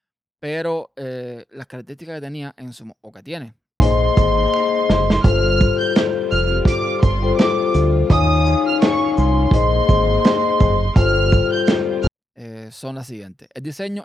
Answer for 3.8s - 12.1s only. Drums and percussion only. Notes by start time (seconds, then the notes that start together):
3.80 kick, closed hi-hat
4.17 kick, closed hi-hat, shaker
4.53 finger snap
4.89 snare
5.10 snare
5.24 kick, closed hi-hat
5.60 kick, shaker
5.96 finger snap, snare, closed hi-hat
6.31 shaker
6.65 kick, closed hi-hat
7.03 kick, closed hi-hat, shaker
7.39 finger snap, snare, closed hi-hat
7.74 closed hi-hat, shaker
8.10 kick, closed hi-hat
8.46 shaker
8.82 finger snap, snare, closed hi-hat
9.17 shaker
9.51 kick, closed hi-hat
9.88 kick, shaker
10.24 finger snap, snare, closed hi-hat
10.60 kick, shaker
10.96 kick, closed hi-hat
11.32 kick, shaker
11.67 finger snap, snare, closed hi-hat
12.03 shaker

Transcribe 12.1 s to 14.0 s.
eh, son las siguientes. El diseño